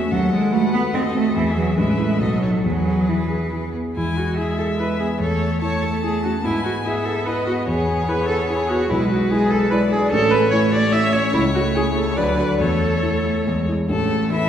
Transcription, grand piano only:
Already playing: E2 C#4 F#4 A4
0.12 D#2
0.32 A4
0.53 F#4
0.73 A4
1.15 C4
1.36 E2
1.57 G#4 B4
1.78 A1
1.99 E4 A4
2.20 B1
2.42 D#4 A4
2.64 E2
2.86 G#4
3.09 E4
3.30 G#4
3.52 E4
3.74 B3
3.97 E2
4.18 G#4
4.38 E4
4.59 G#4
4.80 E4
5.00 B3
5.20 E2
5.42 A4
5.62 E4
5.83 A4
6.04 E4
6.25 C#4
6.44 G#2
6.65 G#4
6.85 E4
7.06 G#4
7.27 E4
7.47 B3
7.67 E2
7.88 G#4
8.08 E4
8.29 G#4
8.50 E4
8.70 B3
8.90 B1
9.11 G#4
9.31 E4
9.51 G#4
9.72 E4
9.92 D4
10.13 A1
10.32 A4
10.53 E4
10.73 A4
10.93 E4
11.14 C#4
11.33 C#2
11.55 A4
11.75 E4
11.96 A4
12.18 D2
12.39 F#4 A4
12.60 E2
12.82 A4
13.03 E4
13.25 A4
13.47 E2
13.69 E4 G#4
13.89 A1 A2
14.31 C#4 E4 A4

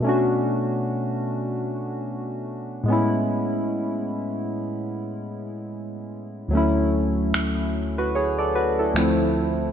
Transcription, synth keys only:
0.00 B2 A3
0.04 C#4 D4
0.09 F#4
2.84 A2 G#3
2.88 B3 C#4
2.92 E4
6.48 D2 F#3
6.53 A3 C#4
6.57 E4
7.98 F#4 B4
8.15 G#4 C#5
8.38 A4 D5
8.55 F#4 B4
8.79 E4 A4
8.94 D2 F3 A3 C4
8.98 E4

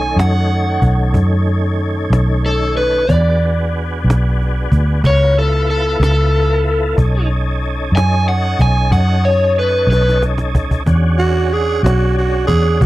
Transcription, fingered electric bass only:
Already playing: B1
0.16 F#2
0.82 B1
1.14 F#2
2.10 B1
3.09 E2
4.04 B1
4.72 D2
5.04 C#2
6.00 C#2
6.98 B1
7.92 F#2
8.59 B1
8.91 F#2
9.87 B1
10.86 E2
11.83 B1
12.48 E2
12.81 B1

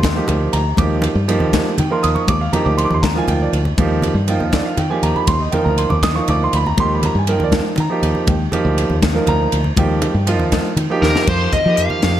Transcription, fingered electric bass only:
Already playing: D#2
0.28 D2
0.53 D2
0.78 D#2
1.15 G2
1.41 D#2
1.79 D#3
2.04 D#2
2.28 D#2
2.66 D2
2.91 D#2
3.28 D2
3.53 D2
3.78 D#2
4.14 G2
4.40 D#2
4.78 D#3
5.02 D#2
5.27 D#2
5.66 D2
5.91 D#2
6.28 D2
6.53 D2
6.78 D#2
7.15 G2
7.41 D#2
7.78 D#3
8.02 D#2
8.28 D#2
8.65 D2
8.90 D#2
9.28 D2
9.53 D2
9.77 D#2
10.14 G2
10.40 D#2
10.76 D#3
11.02 D#2
11.27 F2
11.66 F3
11.78 F2
12.03 F2

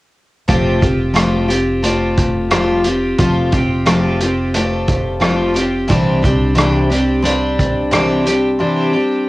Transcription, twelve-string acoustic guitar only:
0.48 F3 A3 C4 F4 G4
0.81 C4 F4 G4
1.14 F3 A3 C4 F4 G4
1.48 C4 F4 G4
1.82 A3 C4 F4 G4
2.51 F3 A3 C4 F4 G4
2.85 C4 F4 G4
3.18 F3 A3 C4 F4 G4
3.52 C4 F4 G4
3.86 F3 A3 C4 F4 G4
4.21 C4 F4 G4
4.54 A3 C4 F4 G4
5.20 F3 A3 C4 F4 G4
5.54 C4 F4 G4
5.88 C3 E3 G3 C4 D4 G4
6.22 G3 C4 D4 G4
6.55 C3 E3 G3 C4 D4 G4
6.90 G3 C4 D4 G4
7.22 G3 C4 D4 G4
7.91 C3 E3 G3 C4 D4 G4
8.26 G3 C4 D4 G4
8.59 C3 E3 G3 C4 D4 G4
8.93 G3 C4 D4 G4

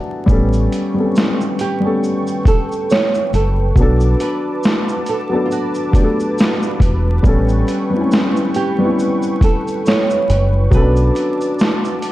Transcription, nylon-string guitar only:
1.61 G4
2.48 A4
2.91 C#5
3.35 A4
4.21 B4
5.09 A4
5.46 F4
5.52 F#4
8.56 G4
9.44 A4
9.87 C#5
10.74 B4

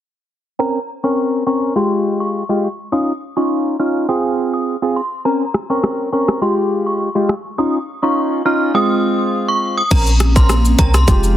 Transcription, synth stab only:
0.59 C4 C#4 A#4
1.04 C4 C#4 A#4
1.47 C4 C#4 A#4
1.76 G#3 F4 G4
2.49 G#3 F4 G4
2.92 C#4 D#4 F4
3.37 C#4 D#4 F4
3.79 C#4 D#4 F4
4.09 C4 F4 G#4
4.82 C4 F4 G#4
5.25 C4 C#4 A#4
5.70 C4 C#4 A#4
6.12 C4 C#4 A#4
6.41 G#3 F4 G4
7.15 G#3 F4 G4
7.58 C#4 D#4 F4
8.03 C#4 D#4 F4
8.45 C#4 D#4 F4
8.74 G#3 C4 F4
9.91 C4 C#4 A#4
10.36 C4 C#4 A#4
10.78 C4 C#4 A#4
11.07 G#3 F4 G4

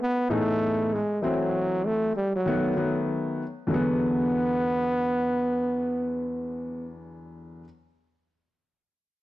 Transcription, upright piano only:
0.29 A2 E3 B3 D#4 G#4
1.22 E3 F#3 A3 C4
2.46 D#3 F#3 A3 B3
2.76 D#3 F#3 A3 B3
3.67 E2 D3 F#3
3.72 G#3 B3

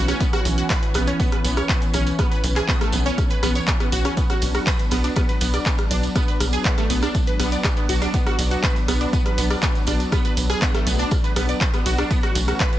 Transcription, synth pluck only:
0.08 C#4 C#5
0.20 B3 B4
0.33 F#4 F#5
0.58 F#4 F#5
0.70 B4 B5
0.95 B3 B4
1.07 C#4 C#5
1.20 B3 B4
1.32 B4 B5
1.44 B3 B4
1.57 C#5 C#6
1.69 B3 B4
1.94 C#4 C#5
2.19 B3 B4
2.31 B4 B5
2.56 G#4 G#5
2.68 B3 B4
2.81 A3 A4
2.93 B3 B4
3.06 C#4 C#5
3.31 B4 B5
3.43 B3 B4
3.55 C#5 C#6
3.80 B3 B4
3.92 F#4 F#5
4.05 C#4 C#5
4.17 B3 B4
4.30 F#4 F#5
4.55 F#4 F#5
4.67 B4 B5
4.92 B3 B4
5.04 D4 D5
5.16 B3 B4
5.29 B4 B5
5.41 B3 B4
5.54 D5 D6
5.66 B3 B4
5.91 D4 D5
6.16 B3 B4
6.28 B4 B5
6.53 G#4 G#5
6.65 B3 B4
6.78 A3 A4
6.90 B3 B4
7.03 D4 D5
7.27 B4 B5
7.39 B3 B4
7.52 D5 D6
7.77 B3 B4
7.89 F#4 F#5
8.02 D4 D5
8.14 B3 B4
8.26 F#4 F#5
8.51 F#4 F#5
8.63 B4 B5
8.88 B3 B4
9.01 D4 D5
9.13 B3 B4
9.26 B4 B5
9.38 B3 B4
9.50 D5 D6
9.63 B3 B4
9.87 D4 D5
10.12 B3 B4
10.25 B4 B5
10.50 G#4 G#5
10.62 B3 B4
10.74 A3 A4
10.87 B3 B4
10.99 D4 D5
11.24 B4 B5
11.36 B3 B4
11.49 D5 D6
11.74 B3 B4
11.86 F#4 F#5
11.98 D4 D5
12.11 B3 B4
12.23 F#4 F#5
12.48 F#4 F#5
12.60 B4 B5

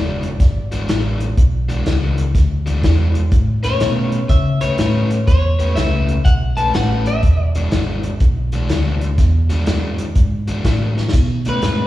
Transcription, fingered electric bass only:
Already playing: F#1
0.40 G#1
0.89 A1
1.38 B1
1.86 C#2
2.35 D2
2.83 E2
3.32 A2
3.82 B2
4.30 C#3
4.63 muted fingered electric bass stroke
4.80 A2
5.28 E2
5.78 C#2
6.26 B1
6.75 A1
7.23 E1
7.72 G#1
8.21 B1
8.70 D2
9.18 E2
9.68 F#2
10.00 muted fingered electric bass stroke
10.16 G#2
10.65 A2
11.14 B2
11.63 G#2

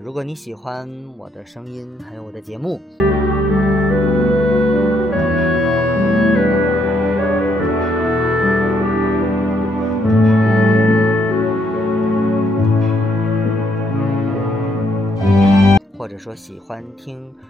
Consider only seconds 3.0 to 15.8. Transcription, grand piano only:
Already playing: D2 D4
3.09 D3
3.49 G3
3.90 D4
4.31 B4
4.73 D4
5.13 E2
5.55 B2
5.96 G3
6.38 D4
6.78 B4
7.20 D4
7.61 E2
8.01 B2
8.41 G3
8.81 D4
9.22 B4
9.64 D4
10.04 A2
10.46 E3
10.88 A3
11.30 C#4
11.73 A4
12.15 C#4
12.57 A2
13.02 E3
13.46 A3
13.90 C#4
14.34 A4
14.77 C#4
15.21 G2

